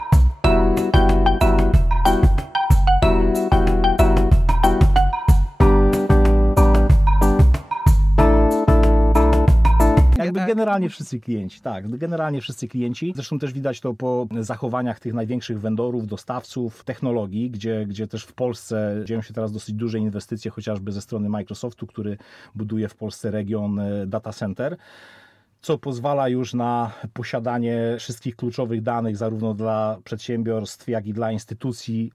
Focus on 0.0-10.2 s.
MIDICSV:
0, 0, Header, 1, 6, 480
1, 0, Start_track
1, 0, Key_signature, 1, "minor"
1, 0, Tempo, 645161
1, 331, Time_signature, 4, 2, 24, 8
1, 7558, End_track
2, 0, Start_track
2, 0, Title_t, "Synth pluck"
2, 0, Program_c, 0, 84
2, 330, Note_on_c, 0, 76, 107
2, 412, Note_off_c, 0, 76, 0
2, 697, Note_on_c, 0, 79, 89
2, 770, Note_off_c, 0, 79, 0
2, 939, Note_on_c, 0, 79, 78
2, 1011, Note_off_c, 0, 79, 0
2, 1051, Note_on_c, 0, 76, 88
2, 1133, Note_off_c, 0, 76, 0
2, 1528, Note_on_c, 0, 79, 87
2, 1611, Note_off_c, 0, 79, 0
2, 1897, Note_on_c, 0, 79, 80
2, 1970, Note_off_c, 0, 79, 0
2, 2138, Note_on_c, 0, 78, 80
2, 2211, Note_off_c, 0, 78, 0
2, 2251, Note_on_c, 0, 76, 113
2, 2333, Note_off_c, 0, 76, 0
2, 2617, Note_on_c, 0, 79, 74
2, 2690, Note_off_c, 0, 79, 0
2, 2856, Note_on_c, 0, 79, 82
2, 2930, Note_off_c, 0, 79, 0
2, 2970, Note_on_c, 0, 76, 79
2, 3052, Note_off_c, 0, 76, 0
2, 3449, Note_on_c, 0, 79, 74
2, 3531, Note_off_c, 0, 79, 0
2, 3689, Note_on_c, 0, 78, 83
2, 4035, Note_off_c, 0, 78, 0
2, 7558, End_track
3, 0, Start_track
3, 0, Title_t, "Synth stab"
3, 0, Program_c, 1, 62
3, 327, Note_on_c, 1, 55, 101
3, 329, Note_on_c, 1, 59, 87
3, 330, Note_on_c, 1, 64, 92
3, 332, Note_on_c, 1, 66, 111
3, 666, Note_off_c, 1, 55, 0
3, 667, Note_off_c, 1, 59, 0
3, 667, Note_off_c, 1, 64, 0
3, 668, Note_off_c, 1, 66, 0
3, 696, Note_on_c, 1, 55, 77
3, 697, Note_on_c, 1, 59, 73
3, 698, Note_on_c, 1, 64, 72
3, 700, Note_on_c, 1, 66, 86
3, 1023, Note_off_c, 1, 55, 0
3, 1023, Note_off_c, 1, 59, 0
3, 1024, Note_off_c, 1, 64, 0
3, 1025, Note_off_c, 1, 66, 0
3, 1050, Note_on_c, 1, 55, 82
3, 1051, Note_on_c, 1, 59, 71
3, 1052, Note_on_c, 1, 64, 74
3, 1054, Note_on_c, 1, 66, 88
3, 1272, Note_off_c, 1, 55, 0
3, 1273, Note_off_c, 1, 59, 0
3, 1274, Note_off_c, 1, 64, 0
3, 1275, Note_off_c, 1, 66, 0
3, 1528, Note_on_c, 1, 55, 78
3, 1529, Note_on_c, 1, 59, 71
3, 1532, Note_on_c, 1, 64, 72
3, 1533, Note_on_c, 1, 66, 88
3, 1672, Note_off_c, 1, 55, 0
3, 1672, Note_off_c, 1, 59, 0
3, 1673, Note_off_c, 1, 64, 0
3, 1674, Note_off_c, 1, 66, 0
3, 2247, Note_on_c, 1, 55, 97
3, 2250, Note_on_c, 1, 59, 92
3, 2250, Note_on_c, 1, 64, 93
3, 2252, Note_on_c, 1, 66, 111
3, 2586, Note_off_c, 1, 55, 0
3, 2587, Note_off_c, 1, 59, 0
3, 2587, Note_off_c, 1, 64, 0
3, 2588, Note_off_c, 1, 66, 0
3, 2617, Note_on_c, 1, 55, 80
3, 2618, Note_on_c, 1, 59, 69
3, 2620, Note_on_c, 1, 64, 73
3, 2621, Note_on_c, 1, 66, 90
3, 2943, Note_off_c, 1, 55, 0
3, 2944, Note_off_c, 1, 59, 0
3, 2945, Note_off_c, 1, 64, 0
3, 2945, Note_off_c, 1, 66, 0
3, 2967, Note_on_c, 1, 55, 80
3, 2969, Note_on_c, 1, 59, 75
3, 2970, Note_on_c, 1, 64, 76
3, 2972, Note_on_c, 1, 66, 88
3, 3191, Note_off_c, 1, 55, 0
3, 3192, Note_off_c, 1, 59, 0
3, 3193, Note_off_c, 1, 64, 0
3, 3193, Note_off_c, 1, 66, 0
3, 3448, Note_on_c, 1, 55, 75
3, 3449, Note_on_c, 1, 59, 70
3, 3451, Note_on_c, 1, 64, 67
3, 3453, Note_on_c, 1, 66, 87
3, 3591, Note_off_c, 1, 55, 0
3, 3592, Note_off_c, 1, 59, 0
3, 3593, Note_off_c, 1, 64, 0
3, 3594, Note_off_c, 1, 66, 0
3, 4167, Note_on_c, 1, 55, 95
3, 4167, Note_on_c, 1, 59, 89
3, 4169, Note_on_c, 1, 62, 90
3, 4171, Note_on_c, 1, 67, 107
3, 4506, Note_off_c, 1, 55, 0
3, 4506, Note_off_c, 1, 59, 0
3, 4507, Note_off_c, 1, 62, 0
3, 4508, Note_off_c, 1, 67, 0
3, 4533, Note_on_c, 1, 55, 82
3, 4535, Note_on_c, 1, 59, 72
3, 4537, Note_on_c, 1, 62, 75
3, 4538, Note_on_c, 1, 67, 90
3, 4861, Note_off_c, 1, 55, 0
3, 4862, Note_off_c, 1, 59, 0
3, 4863, Note_off_c, 1, 62, 0
3, 4864, Note_off_c, 1, 67, 0
3, 4885, Note_on_c, 1, 55, 81
3, 4888, Note_on_c, 1, 59, 73
3, 4888, Note_on_c, 1, 62, 74
3, 4890, Note_on_c, 1, 67, 91
3, 5110, Note_off_c, 1, 55, 0
3, 5111, Note_off_c, 1, 59, 0
3, 5112, Note_off_c, 1, 62, 0
3, 5112, Note_off_c, 1, 67, 0
3, 5366, Note_on_c, 1, 55, 78
3, 5369, Note_on_c, 1, 59, 70
3, 5370, Note_on_c, 1, 62, 71
3, 5372, Note_on_c, 1, 67, 86
3, 5511, Note_off_c, 1, 55, 0
3, 5512, Note_off_c, 1, 59, 0
3, 5512, Note_off_c, 1, 62, 0
3, 5513, Note_off_c, 1, 67, 0
3, 6086, Note_on_c, 1, 57, 103
3, 6088, Note_on_c, 1, 62, 91
3, 6090, Note_on_c, 1, 64, 92
3, 6091, Note_on_c, 1, 69, 109
3, 6425, Note_off_c, 1, 57, 0
3, 6426, Note_off_c, 1, 62, 0
3, 6427, Note_off_c, 1, 64, 0
3, 6427, Note_off_c, 1, 69, 0
3, 6454, Note_on_c, 1, 57, 77
3, 6456, Note_on_c, 1, 62, 73
3, 6458, Note_on_c, 1, 64, 71
3, 6460, Note_on_c, 1, 69, 91
3, 6782, Note_off_c, 1, 57, 0
3, 6783, Note_off_c, 1, 62, 0
3, 6784, Note_off_c, 1, 64, 0
3, 6785, Note_off_c, 1, 69, 0
3, 6809, Note_on_c, 1, 57, 79
3, 6811, Note_on_c, 1, 62, 72
3, 6812, Note_on_c, 1, 64, 72
3, 6813, Note_on_c, 1, 69, 91
3, 7032, Note_off_c, 1, 57, 0
3, 7033, Note_off_c, 1, 62, 0
3, 7033, Note_off_c, 1, 64, 0
3, 7034, Note_off_c, 1, 69, 0
3, 7289, Note_on_c, 1, 57, 77
3, 7290, Note_on_c, 1, 62, 71
3, 7291, Note_on_c, 1, 64, 74
3, 7293, Note_on_c, 1, 69, 83
3, 7432, Note_off_c, 1, 57, 0
3, 7433, Note_off_c, 1, 62, 0
3, 7433, Note_off_c, 1, 64, 0
3, 7434, Note_off_c, 1, 69, 0
3, 7558, End_track
4, 0, Start_track
4, 0, Title_t, "808-style bass"
4, 0, Program_c, 2, 38
4, 93, Note_on_c, 2, 35, 94
4, 198, Note_off_c, 2, 35, 0
4, 332, Note_on_c, 2, 28, 100
4, 533, Note_off_c, 2, 28, 0
4, 700, Note_on_c, 2, 30, 100
4, 994, Note_off_c, 2, 30, 0
4, 1051, Note_on_c, 2, 30, 94
4, 1252, Note_off_c, 2, 30, 0
4, 1291, Note_on_c, 2, 28, 102
4, 1598, Note_off_c, 2, 28, 0
4, 1660, Note_on_c, 2, 30, 99
4, 1754, Note_off_c, 2, 30, 0
4, 2011, Note_on_c, 2, 30, 96
4, 2212, Note_off_c, 2, 30, 0
4, 2250, Note_on_c, 2, 28, 106
4, 2451, Note_off_c, 2, 28, 0
4, 2619, Note_on_c, 2, 28, 91
4, 2914, Note_off_c, 2, 28, 0
4, 2970, Note_on_c, 2, 30, 90
4, 3171, Note_off_c, 2, 30, 0
4, 3210, Note_on_c, 2, 28, 114
4, 3518, Note_off_c, 2, 28, 0
4, 3580, Note_on_c, 2, 30, 93
4, 3780, Note_off_c, 2, 30, 0
4, 3932, Note_on_c, 2, 30, 102
4, 4038, Note_off_c, 2, 30, 0
4, 4170, Note_on_c, 2, 31, 115
4, 4371, Note_off_c, 2, 31, 0
4, 4539, Note_on_c, 2, 33, 97
4, 4834, Note_off_c, 2, 33, 0
4, 4891, Note_on_c, 2, 33, 97
4, 5092, Note_off_c, 2, 33, 0
4, 5130, Note_on_c, 2, 31, 109
4, 5438, Note_off_c, 2, 31, 0
4, 5499, Note_on_c, 2, 35, 92
4, 5593, Note_off_c, 2, 35, 0
4, 5851, Note_on_c, 2, 31, 100
4, 6091, Note_on_c, 2, 33, 113
4, 6102, Note_off_c, 2, 31, 0
4, 6292, Note_off_c, 2, 33, 0
4, 6460, Note_on_c, 2, 33, 96
4, 6810, Note_on_c, 2, 35, 93
4, 6821, Note_off_c, 2, 33, 0
4, 7011, Note_off_c, 2, 35, 0
4, 7052, Note_on_c, 2, 33, 109
4, 7359, Note_off_c, 2, 33, 0
4, 7420, Note_on_c, 2, 35, 94
4, 7558, Note_off_c, 2, 35, 0
4, 7558, End_track
5, 0, Start_track
5, 0, Title_t, "Cajon"
5, 92, Note_on_c, 9, 36, 110
5, 166, Note_off_c, 9, 36, 0
5, 221, Note_on_c, 9, 38, 38
5, 295, Note_off_c, 9, 38, 0
5, 331, Note_on_c, 9, 36, 120
5, 406, Note_off_c, 9, 36, 0
5, 458, Note_on_c, 9, 38, 35
5, 533, Note_off_c, 9, 38, 0
5, 574, Note_on_c, 9, 38, 94
5, 649, Note_off_c, 9, 38, 0
5, 700, Note_on_c, 9, 36, 104
5, 774, Note_off_c, 9, 36, 0
5, 812, Note_on_c, 9, 38, 103
5, 886, Note_off_c, 9, 38, 0
5, 938, Note_on_c, 9, 38, 30
5, 1013, Note_off_c, 9, 38, 0
5, 1180, Note_on_c, 9, 38, 97
5, 1254, Note_off_c, 9, 38, 0
5, 1291, Note_on_c, 9, 36, 101
5, 1366, Note_off_c, 9, 36, 0
5, 1417, Note_on_c, 9, 38, 32
5, 1492, Note_off_c, 9, 38, 0
5, 1530, Note_on_c, 9, 38, 44
5, 1605, Note_off_c, 9, 38, 0
5, 1660, Note_on_c, 9, 36, 100
5, 1735, Note_off_c, 9, 36, 0
5, 1772, Note_on_c, 9, 38, 95
5, 1846, Note_off_c, 9, 38, 0
5, 1898, Note_on_c, 9, 38, 30
5, 1973, Note_off_c, 9, 38, 0
5, 2011, Note_on_c, 9, 36, 109
5, 2086, Note_off_c, 9, 36, 0
5, 2140, Note_on_c, 9, 38, 39
5, 2214, Note_off_c, 9, 38, 0
5, 2250, Note_on_c, 9, 36, 118
5, 2325, Note_off_c, 9, 36, 0
5, 2378, Note_on_c, 9, 38, 34
5, 2452, Note_off_c, 9, 38, 0
5, 2490, Note_on_c, 9, 38, 39
5, 2564, Note_off_c, 9, 38, 0
5, 2619, Note_on_c, 9, 36, 105
5, 2693, Note_off_c, 9, 36, 0
5, 2731, Note_on_c, 9, 38, 103
5, 2806, Note_off_c, 9, 38, 0
5, 2859, Note_on_c, 9, 38, 31
5, 2933, Note_off_c, 9, 38, 0
5, 3100, Note_on_c, 9, 38, 98
5, 3174, Note_off_c, 9, 38, 0
5, 3211, Note_on_c, 9, 36, 97
5, 3285, Note_off_c, 9, 36, 0
5, 3339, Note_on_c, 9, 38, 95
5, 3413, Note_off_c, 9, 38, 0
5, 3579, Note_on_c, 9, 36, 100
5, 3579, Note_on_c, 9, 38, 104
5, 3653, Note_off_c, 9, 38, 0
5, 3654, Note_off_c, 9, 36, 0
5, 3691, Note_on_c, 9, 38, 97
5, 3766, Note_off_c, 9, 38, 0
5, 3818, Note_on_c, 9, 38, 30
5, 3893, Note_off_c, 9, 38, 0
5, 3931, Note_on_c, 9, 36, 107
5, 4006, Note_off_c, 9, 36, 0
5, 4059, Note_on_c, 9, 38, 38
5, 4133, Note_off_c, 9, 38, 0
5, 4170, Note_on_c, 9, 36, 121
5, 4244, Note_off_c, 9, 36, 0
5, 4297, Note_on_c, 9, 38, 33
5, 4372, Note_off_c, 9, 38, 0
5, 4413, Note_on_c, 9, 38, 97
5, 4487, Note_off_c, 9, 38, 0
5, 4539, Note_on_c, 9, 36, 104
5, 4613, Note_off_c, 9, 36, 0
5, 4651, Note_on_c, 9, 38, 106
5, 4725, Note_off_c, 9, 38, 0
5, 4778, Note_on_c, 9, 38, 31
5, 4853, Note_off_c, 9, 38, 0
5, 5019, Note_on_c, 9, 38, 95
5, 5093, Note_off_c, 9, 38, 0
5, 5131, Note_on_c, 9, 36, 106
5, 5205, Note_off_c, 9, 36, 0
5, 5256, Note_on_c, 9, 38, 31
5, 5331, Note_off_c, 9, 38, 0
5, 5368, Note_on_c, 9, 38, 47
5, 5443, Note_off_c, 9, 38, 0
5, 5500, Note_on_c, 9, 36, 100
5, 5574, Note_off_c, 9, 36, 0
5, 5611, Note_on_c, 9, 38, 95
5, 5686, Note_off_c, 9, 38, 0
5, 5736, Note_on_c, 9, 38, 32
5, 5811, Note_off_c, 9, 38, 0
5, 5851, Note_on_c, 9, 36, 111
5, 5925, Note_off_c, 9, 36, 0
5, 5979, Note_on_c, 9, 38, 38
5, 6053, Note_off_c, 9, 38, 0
5, 6091, Note_on_c, 9, 36, 121
5, 6165, Note_off_c, 9, 36, 0
5, 6218, Note_on_c, 9, 38, 34
5, 6292, Note_off_c, 9, 38, 0
5, 6332, Note_on_c, 9, 38, 40
5, 6406, Note_off_c, 9, 38, 0
5, 6460, Note_on_c, 9, 36, 102
5, 6534, Note_off_c, 9, 36, 0
5, 6572, Note_on_c, 9, 38, 104
5, 6646, Note_off_c, 9, 38, 0
5, 6698, Note_on_c, 9, 38, 30
5, 6773, Note_off_c, 9, 38, 0
5, 6940, Note_on_c, 9, 38, 101
5, 7015, Note_off_c, 9, 38, 0
5, 7051, Note_on_c, 9, 36, 102
5, 7126, Note_off_c, 9, 36, 0
5, 7178, Note_on_c, 9, 38, 94
5, 7253, Note_off_c, 9, 38, 0
5, 7289, Note_on_c, 9, 38, 45
5, 7363, Note_off_c, 9, 38, 0
5, 7418, Note_on_c, 9, 38, 98
5, 7420, Note_on_c, 9, 36, 98
5, 7493, Note_off_c, 9, 38, 0
5, 7494, Note_off_c, 9, 36, 0
5, 7531, Note_on_c, 9, 38, 65
5, 7558, Note_off_c, 9, 38, 0
5, 7558, End_track
6, 0, Start_track
6, 0, Title_t, "Drums"
6, 95, Note_on_c, 9, 69, 79
6, 170, Note_off_c, 9, 69, 0
6, 334, Note_on_c, 9, 76, 77
6, 408, Note_off_c, 9, 76, 0
6, 573, Note_on_c, 9, 69, 72
6, 647, Note_off_c, 9, 69, 0
6, 1049, Note_on_c, 9, 69, 70
6, 1049, Note_on_c, 9, 76, 73
6, 1124, Note_off_c, 9, 69, 0
6, 1124, Note_off_c, 9, 76, 0
6, 1420, Note_on_c, 9, 76, 87
6, 1494, Note_off_c, 9, 76, 0
6, 1532, Note_on_c, 9, 69, 97
6, 1606, Note_off_c, 9, 69, 0
6, 1897, Note_on_c, 9, 76, 76
6, 1971, Note_off_c, 9, 76, 0
6, 2015, Note_on_c, 9, 69, 79
6, 2090, Note_off_c, 9, 69, 0
6, 2253, Note_on_c, 9, 76, 79
6, 2327, Note_off_c, 9, 76, 0
6, 2494, Note_on_c, 9, 69, 68
6, 2568, Note_off_c, 9, 69, 0
6, 2967, Note_on_c, 9, 69, 70
6, 2967, Note_on_c, 9, 76, 69
6, 3041, Note_off_c, 9, 69, 0
6, 3041, Note_off_c, 9, 76, 0
6, 3338, Note_on_c, 9, 76, 85
6, 3413, Note_off_c, 9, 76, 0
6, 3452, Note_on_c, 9, 69, 97
6, 3526, Note_off_c, 9, 69, 0
6, 3815, Note_on_c, 9, 76, 75
6, 3890, Note_off_c, 9, 76, 0
6, 3934, Note_on_c, 9, 69, 78
6, 4009, Note_off_c, 9, 69, 0
6, 4173, Note_on_c, 9, 76, 78
6, 4247, Note_off_c, 9, 76, 0
6, 4412, Note_on_c, 9, 69, 72
6, 4487, Note_off_c, 9, 69, 0
6, 4888, Note_on_c, 9, 69, 75
6, 4888, Note_on_c, 9, 76, 73
6, 4963, Note_off_c, 9, 69, 0
6, 4963, Note_off_c, 9, 76, 0
6, 5260, Note_on_c, 9, 76, 87
6, 5334, Note_off_c, 9, 76, 0
6, 5373, Note_on_c, 9, 69, 97
6, 5448, Note_off_c, 9, 69, 0
6, 5737, Note_on_c, 9, 76, 78
6, 5811, Note_off_c, 9, 76, 0
6, 5857, Note_on_c, 9, 69, 76
6, 5931, Note_off_c, 9, 69, 0
6, 6093, Note_on_c, 9, 76, 78
6, 6167, Note_off_c, 9, 76, 0
6, 6332, Note_on_c, 9, 69, 71
6, 6406, Note_off_c, 9, 69, 0
6, 6808, Note_on_c, 9, 69, 70
6, 6808, Note_on_c, 9, 76, 73
6, 6882, Note_off_c, 9, 69, 0
6, 6882, Note_off_c, 9, 76, 0
6, 7180, Note_on_c, 9, 76, 86
6, 7255, Note_off_c, 9, 76, 0
6, 7292, Note_on_c, 9, 69, 95
6, 7367, Note_off_c, 9, 69, 0
6, 7558, End_track
0, 0, End_of_file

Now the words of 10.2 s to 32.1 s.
Tak, jakby tak. generalnie wszyscy klienci, tak, generalnie wszyscy klienci. Zresztą też widać to po zachowaniach tych największych vendorów, dostawców technologii, gdzie, gdzie też w Polsce dzieją się teraz dosyć duże inwestycje, chociażby ze strony Microsoftu, który buduje w Polsce region e, data center co pozwala już na posiadanie wszystkich kluczowych danych zarówno dla przedsiębiorstw, jak i dla instytucji